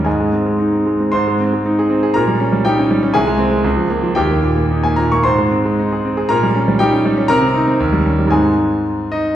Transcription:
X:1
M:2/4
L:1/16
Q:1/4=115
K:Ab
V:1 name="Grand piano"
[Aea]4 z4 | [cc']8 | [Bb]4 [Gg]4 | [Aa]8 |
[Gg]4 z a b d' | [cc']8 | [Bb]4 [Gg]4 | [Bb]8 |
[Aa]4 z2 [Ee]2 |]
V:2 name="Grand piano"
A,, A, C A, E C A, C | A,, A, C A, E A C A | B,, G, D G, E D G, D | C,, A, C A, D,, F, B, F, |
E,, B, B,, B, E B, B,, B, | A,, A, C A, E A C A | B,, G, D G, E D G, D | C, C E C E,, G, D G, |
[A,,A,CE]8 |]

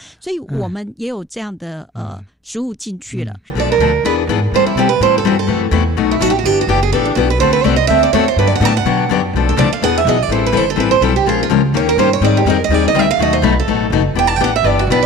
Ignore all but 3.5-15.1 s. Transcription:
X:1
M:4/4
L:1/8
Q:"Swing" 1/4=249
K:Ador
V:1 name="Steel-string acoustic guitar"
d _B3 =B z3 | c E G B c A F A- | A z4 E (3F G F | G F G _A =A D F B |
c B d _e =e d ^c =c | (3B d f a f3 z2 | z A d =f ^f e _e d | c B c A B c A G |
_A =F z2 _d _B c d | d G _B _e d e =e =f | ^d c B A3 z2 | (3g a g f e d F B z |]
V:2 name="Steel-string acoustic guitar"
[B,,=F,A,DA] z [B,,F,A,DA] z [E,B,D^G] z [E,B,DG] z | [E,G,CEA] z [E,G,CEA] z [E,G,CEA] z [E,G,CEA] z | [C,E,A,EF] z [C,E,A,EF] z [B,,F,A,^DF] z [B,,F,A,DF] z | [E,B,DG] z [E,B,DG] z [E,B,DG] z [E,B,DG] z |
[D,A,CFA] z [D,A,CFA] z [D,A,CFA] z [D,A,CFA] z | [D,F,B,DG] z [D,F,B,DG] z [D,F,B,DG] z [D,F,B,DG] z | [B,,=F,A,DA] z [B,,F,A,DA] z [E,B,D^G] z [E,B,DG] z | [E,G,CEA] z [E,G,CEA] z [E,G,CEA] z [E,G,CEA] z |
[=F,_A,_D=F_B] z [F,A,DFB] z [_E,_B,DGB] z [E,B,DGB] z | [_E,G,C_E_A] z [E,G,CEA] z [E,G,CEA] z [E,G,CEA] z | [B,,F,A,^DF] z [B,,F,A,DF] z [B,,F,A,DF] z [B,,F,A,DF] z | [E,B,DG] z [E,B,DG] z [E,B,DG] z [E,B,DG] z |]
V:3 name="Upright bass" clef=bass
B,,,2 D,,2 E,,2 ^G,,2 | A,, z B,,2 A,,2 G,,2 | F,,2 E,,2 B,,,2 A,,,2 | G,,,2 F,,,2 A,,,2 B,,,2 |
D,,2 C,,2 D,,2 E,,2 | G,,2 A,,2 B,,2 F,,2 | B,,,2 C,, z E,,2 B,,,2 | A,,,2 G,,,2 A,,,2 B,,,2 |
_B,,,2 _D,,2 _E,,2 G,,2 | _A,,2 =F,,2 _E,,2 D,,2 | ^D,,2 B,,,2 A,,,2 F,,,2 | E,,,2 A,,,2 G,,,2 B,,,2 |]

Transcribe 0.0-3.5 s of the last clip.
所以我们也有这样的呃食物进去了，